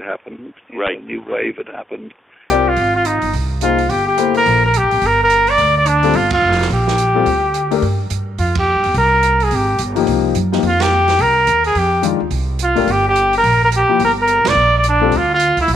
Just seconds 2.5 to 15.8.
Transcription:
Already playing: upright bass C2, trumpet G4
2.50 grand piano C4 F4 A#4 D5
2.69 trumpet F4
2.76 upright bass G#1, open hi-hat
2.96 trumpet F4
3.05 trumpet D#4, closed hi-hat
3.22 upright bass G1, open hi-hat
3.33 upright bass C2, open hi-hat
3.61 grand piano A#3 D#4 G#4 C5, trumpet F4, closed hi-hat
3.78 open hi-hat
3.89 upright bass G1, trumpet G4, open hi-hat
4.07 trumpet G4
4.17 grand piano A#3 E4 A4 C5, closed hi-hat
4.34 trumpet A#4, open hi-hat
4.46 upright bass A#1, open hi-hat
4.66 trumpet A#4
4.74 trumpet G4, closed hi-hat
4.83 upright bass A1
4.91 upright bass G#1, open hi-hat
5.02 upright bass G1, open hi-hat
5.07 trumpet A#4
5.24 trumpet A#4
5.30 closed hi-hat
5.47 trumpet D5, open hi-hat
5.58 upright bass D2, open hi-hat
5.78 trumpet D5
5.86 trumpet D4, closed hi-hat
6.03 grand piano G3 C4 F4 A4, open hi-hat
6.13 upright bass G1, trumpet F4, open hi-hat
6.31 trumpet F4, kick, ride
6.42 upright bass F1
6.52 snare
6.59 snare, open hi-hat
6.70 upright bass A#1, trumpet G4, open hi-hat
6.88 snare
6.98 closed hi-hat
7.15 grand piano G3 C4 F4 A4
7.26 upright bass D2, open hi-hat
7.54 closed hi-hat
7.71 grand piano A3 D4 G4 A#4, open hi-hat
7.82 upright bass G2, open hi-hat
8.10 upright bass G2, closed hi-hat
8.38 upright bass F2, trumpet F4, open hi-hat
8.55 trumpet G4, kick, ride
8.75 upright bass G2
8.84 upright bass E2, open hi-hat
8.94 upright bass C2, trumpet A#4, open hi-hat
9.23 closed hi-hat
9.40 trumpet G#4, open hi-hat
9.51 upright bass G#1, open hi-hat
9.55 trumpet G4
9.78 upright bass G1, closed hi-hat
9.95 grand piano F3 A#3 D#4 G4, open hi-hat
10.07 upright bass C2, open hi-hat
10.35 upright bass F#2, closed hi-hat
10.52 grand piano F3 A#3 D#4 G4, snare
10.63 upright bass F2, open hi-hat
10.67 trumpet F4
10.80 trumpet G4, snare, ride
11.08 snare, open hi-hat
11.19 upright bass C2, trumpet A#4, open hi-hat
11.47 upright bass D#2, closed hi-hat
11.64 trumpet G#4, open hi-hat
11.75 upright bass F2, trumpet G4, open hi-hat
12.02 grand piano D#3 G#3 D4 F4, closed hi-hat
12.20 upright bass D#2
12.30 upright bass C2, open hi-hat
12.59 closed hi-hat
12.63 trumpet F4
12.75 upright bass G#1, grand piano A3 D4 G4 A#4, open hi-hat
12.87 upright bass G1, open hi-hat
12.91 trumpet G4
13.09 trumpet G4
13.16 closed hi-hat
13.33 open hi-hat
13.38 trumpet A#4
13.44 upright bass A#1, open hi-hat
13.65 trumpet A#4
13.72 closed hi-hat
13.77 trumpet G4
13.89 grand piano F3 A#3 E4 G4
13.99 upright bass G1, open hi-hat
14.05 trumpet A#4
14.21 trumpet A#4
14.27 closed hi-hat
14.44 upright bass F1, snare, ride
14.48 trumpet D5
14.55 upright bass A#1
14.78 trumpet D5
14.84 closed hi-hat
14.89 trumpet D4
15.01 grand piano G3 C4 F4 A4
15.12 upright bass D2, open hi-hat
15.17 trumpet F4
15.34 trumpet F4
15.40 closed hi-hat
15.57 upright bass D2, open hi-hat
15.61 trumpet E4
15.68 upright bass A#1, open hi-hat

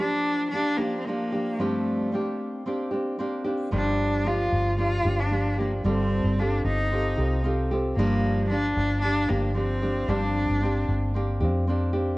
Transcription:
0.00 nylon-string guitar F3 A#3 D4 G4, cello D4
0.51 nylon-string guitar F3 A#3 D4, cello D4
0.55 nylon-string guitar G4
0.77 cello A#3, nylon-string guitar A#3 D4 G4
0.81 nylon-string guitar F3
1.00 cello C4
1.04 nylon-string guitar F3 A#3 D4, cello A#3
1.09 nylon-string guitar G4
1.32 nylon-string guitar F3 A#3 D4 G4
1.58 nylon-string guitar G2 F3 C4 D4 G4, cello A3
2.12 nylon-string guitar A#3 C4 D4 G4
2.66 nylon-string guitar A#3 C4 D4 G4
2.91 nylon-string guitar A#3 C4 D4 G4
3.19 nylon-string guitar A#3 C4 D4 G4
3.44 nylon-string guitar A#3 C4 D4 G4
3.71 fingered electric bass G1, nylon-string guitar G2 F3 G3 A#3 D4 G4, cello D4
4.24 nylon-string guitar F3 A#3 D4 G4, cello F4
4.52 fingered electric bass G1
4.78 nylon-string guitar F3 A#3 D4 G4, cello F4
5.04 fingered electric bass G1, nylon-string guitar F3 A#3 D4 G4
5.19 cello D4
5.31 nylon-string guitar F3 A#3 D4 G4
5.58 nylon-string guitar F3 A#3 D4 G4, cello A#3
5.84 fingered electric bass G1, nylon-string guitar G2 G3 C4 F4 G4 A4, cello C4
6.24 fingered electric bass G1
6.38 nylon-string guitar C4 F4 G4 A4, cello D4
6.64 fingered electric bass G1, cello D#4
6.91 nylon-string guitar C4 F4 G4 A4
7.17 fingered electric bass C2, nylon-string guitar C4 F4 G4 A4
7.44 nylon-string guitar C4 F4 G4 A4
7.71 nylon-string guitar C4 F4 G4 A4
7.96 fingered electric bass G1, nylon-string guitar G2 F3 G3 A#3 D4 G4, cello A#3
8.49 nylon-string guitar F3 A#3 D4 G4, cello D4
8.77 fingered electric bass G1
9.01 nylon-string guitar F3 A#3 D4 G4, cello D4
9.29 fingered electric bass G1, nylon-string guitar F3 A#3 D4 G4, cello A#3
9.54 nylon-string guitar F3 A#3 D4 G4, cello C4
9.82 nylon-string guitar F3 A#3 D4 G4
10.08 fingered electric bass G1, nylon-string guitar G2 F3 A#3 C4 D4 G4, cello D4
10.49 fingered electric bass G1
10.62 nylon-string guitar A#3 C4 D4 G4
10.88 fingered electric bass G1
11.14 nylon-string guitar A#3 C4 D4 G4
11.41 fingered electric bass F2, nylon-string guitar A#3 C4 D4 G4
11.67 nylon-string guitar A#3 C4 D4 G4
11.93 nylon-string guitar A#3 C4 D4 G4

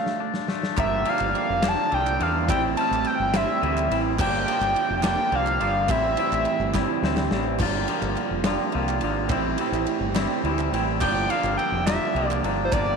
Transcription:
Already playing: clean electric guitar D3 F3 A3 D4, analog synth lead F5
0.06 snare
0.20 clean electric guitar D3 A3 D4
0.34 snare
0.48 clean electric guitar A3, snare
0.63 snare
0.77 fingered electric bass G1, clean electric guitar G2 D3 F3 A#3 D4 G4, analog synth lead E5, glockenspiel A#5, kick, clap, ride
1.05 clean electric guitar G2 D3 F3 A#3 D4 G4, analog synth lead F5, glockenspiel D6, ride
1.19 fingered electric bass G1, clap
1.34 glockenspiel D6, clap, ride
1.38 analog synth lead F5
1.50 fingered electric bass F1
1.61 clean electric guitar G2 D3 F3 A#3 D4 G4, glockenspiel F6, snare, clap, ride
1.68 analog synth lead A5
1.89 fingered electric bass C2, clean electric guitar G2 D3 F3 A#3 D4 G4, glockenspiel E6, ride
1.94 analog synth lead G5
2.07 clap
2.19 fingered electric bass E2, clean electric guitar G2 D3 F3 A#3 D4 G4, analog synth lead F5, glockenspiel D6, ride
2.47 fingered electric bass A1, clean electric guitar A2 E3 G3 C4 E4 G4, analog synth lead G5, kick, clap, ride
2.52 glockenspiel E6
2.76 clean electric guitar A2 E3 G3 C4 E4 G4, analog synth lead A5, ride
2.80 glockenspiel F6
2.91 fingered electric bass A1, clap
3.04 analog synth lead G5, clap, ride
3.08 glockenspiel E6
3.19 fingered electric bass G1
3.31 clean electric guitar A2 E3 G3 C4 E4 G4, snare, clap, ride
3.36 analog synth lead E5, glockenspiel C6
3.61 fingered electric bass D2, clean electric guitar A2 E3 G3 C4 E4 G4, ride
3.77 clap
3.89 fingered electric bass A1, clean electric guitar A2 E3 G3 C4 E4 G4, ride
4.15 fingered electric bass G1, clean electric guitar G2 D3 F3 A#3 D4 G4, clap
4.19 analog synth lead G5, glockenspiel D6, kick, crash
4.45 clean electric guitar G2 D3 F3 A#3 D4 G4, ride
4.61 fingered electric bass G1, clap
4.75 clap, ride
4.90 fingered electric bass F1
5.01 clean electric guitar G2 D3 F3 A#3 D4 G4, glockenspiel D6, snare, clap, ride
5.06 analog synth lead G5
5.30 fingered electric bass C2, clean electric guitar G2 D3 F3 A#3 D4 G4, glockenspiel D6, ride
5.35 analog synth lead F5
5.47 clap
5.59 fingered electric bass G1, clean electric guitar G2 D3 F3 A#3 D4 G4, ride
5.88 fingered electric bass A1, clean electric guitar A2 E3 G3 C4 E4 G4, analog synth lead E5, glockenspiel C6, kick, clap, ride
6.16 clean electric guitar A2 E3 G3 C4 E4 G4, ride
6.32 fingered electric bass A1, clap
6.45 clap, ride
6.59 fingered electric bass G1, clap
6.73 clean electric guitar A2 E3 G3 C4 E4 G4, kick, snare, clap
7.02 fingered electric bass D2, clean electric guitar A2 E3 G3 C4 E4 G4, snare
7.17 snare, clap
7.30 fingered electric bass A1, clean electric guitar A2 E3 G3 C4 E4 G4, snare, clap
7.59 fingered electric bass G1, clean electric guitar G2 D3 F3 A#3 D4 F4 G4, kick, clap, crash, splash
7.87 clean electric guitar G2 D3 F3 A#3 D4 F4 G4, ride
8.02 fingered electric bass G1, clap
8.16 clap, ride
8.31 fingered electric bass F1
8.44 clean electric guitar G2 D3 F3 A#3 D4 F4 G4, snare, clap, ride
8.72 fingered electric bass C2, clean electric guitar G2 D3 F3 A#3 D4 F4 G4, ride
8.89 clap
9.00 fingered electric bass G#1, clean electric guitar G2 D3 F3 A#3 D4 G4, ride
9.04 clean electric guitar F4
9.29 fingered electric bass A1, clean electric guitar A2 E3 G3 C4 E4 G4, kick, clap, ride
9.57 clean electric guitar A2 E3 G3 C4 G4, ride
9.61 clean electric guitar E4
9.72 fingered electric bass A1, clap
9.86 clap, ride
10.00 fingered electric bass G1
10.14 clean electric guitar A2 E3 G3 C4 E4 G4, snare, clap, ride
10.43 fingered electric bass D2, clean electric guitar A2 E3 G3 C4 E4 G4, ride
10.59 clap
10.72 fingered electric bass A1, clean electric guitar A2 E3 G3 C4 E4 G4, ride
11.00 fingered electric bass G1, clean electric guitar G2 D3 F3 A#3 D4 G4, analog synth lead G5, glockenspiel D6, kick, clap, crash
11.29 clean electric guitar G2 D3 F3 A#3 D4 G4, analog synth lead F5, glockenspiel D6, ride
11.44 fingered electric bass G1, clap
11.57 analog synth lead G5, glockenspiel E6, clap, ride
11.72 fingered electric bass F1
11.85 clean electric guitar G2 D3 F3 A#3 D4 G4, analog synth lead E5, glockenspiel A#5, snare, clap, ride
12.13 fingered electric bass C2, clean electric guitar G2 D3 F3 A#3 D4 G4, ride
12.27 analog synth lead D5, clap
12.42 fingered electric bass G1, clean electric guitar G2 D3 F3 A#3 D4 G4, ride
12.64 analog synth lead C5, glockenspiel A5
12.71 fingered electric bass G1, clean electric guitar G2 D3 F3 A#3 D4 G4, analog synth lead D5, glockenspiel A#5, kick, clap, ride
12.86 clap

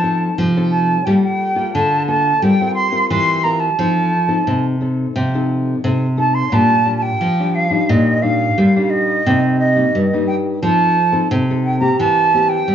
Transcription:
Already playing: nylon-string guitar F3, flute A5
0.03 nylon-string guitar C4 D#4 A4
0.38 nylon-string guitar C3 F3
0.56 nylon-string guitar C4 D#4 A4
0.70 flute A5
1.05 nylon-string guitar G3 A#3 F4 A4, flute G5
1.23 flute G5
1.55 nylon-string guitar A#3 F4 A4
1.74 nylon-string guitar D3, flute A5
2.07 nylon-string guitar A#3 F4 A4, flute A5
2.42 nylon-string guitar G3 C4 F4 A#4, flute G5
2.61 nylon-string guitar C4 F4 A#4
2.74 flute C6
2.92 nylon-string guitar C4 F4 A#4
3.10 nylon-string guitar E3 G3, flute C6
3.44 nylon-string guitar C4 F4 A#4, flute A#5
3.60 flute A5
3.79 nylon-string guitar F3 C4 D#4 A4
4.28 nylon-string guitar C4 D#4 A4
4.47 nylon-string guitar C3
4.81 nylon-string guitar C4 D#4 A4
5.16 nylon-string guitar C3 F3
5.34 nylon-string guitar C4 D#4 A4
5.84 nylon-string guitar C3 C4 D#4 A4
6.17 nylon-string guitar C4 D#4 A4, flute A5
6.34 flute C6
6.52 nylon-string guitar A#2 G3 D4 F4, flute A5
6.85 nylon-string guitar G3 D4 F4
6.97 flute A5
7.02 flute G5
7.21 nylon-string guitar F3
7.39 nylon-string guitar G3 D4 F4
7.55 flute F5
7.70 nylon-string guitar G3 D4 D#4
7.90 nylon-string guitar A#2, flute D#5
8.22 nylon-string guitar G3 D4 D#4, flute F5
8.58 nylon-string guitar A#2 G3
8.76 nylon-string guitar G3 D4 D#4
8.90 flute D#5
9.27 nylon-string guitar C3 G3 A#3 D#4
9.59 flute D#5
9.75 nylon-string guitar G3 A#3 D#4
9.95 nylon-string guitar G2 G3
10.13 nylon-string guitar G3 A#3 D#4
10.27 flute G5
10.63 nylon-string guitar F3 C4 D#4 A4, flute A5
11.12 nylon-string guitar C4 D#4 A4
11.32 nylon-string guitar C3
11.50 nylon-string guitar C4 D#4 A4
11.64 flute G5
11.80 nylon-string guitar A#3 C4 G4, flute A#5
11.99 nylon-string guitar E3, flute A5
12.34 nylon-string guitar A#3 C4 G4
12.49 flute G5
12.68 nylon-string guitar E3 G3

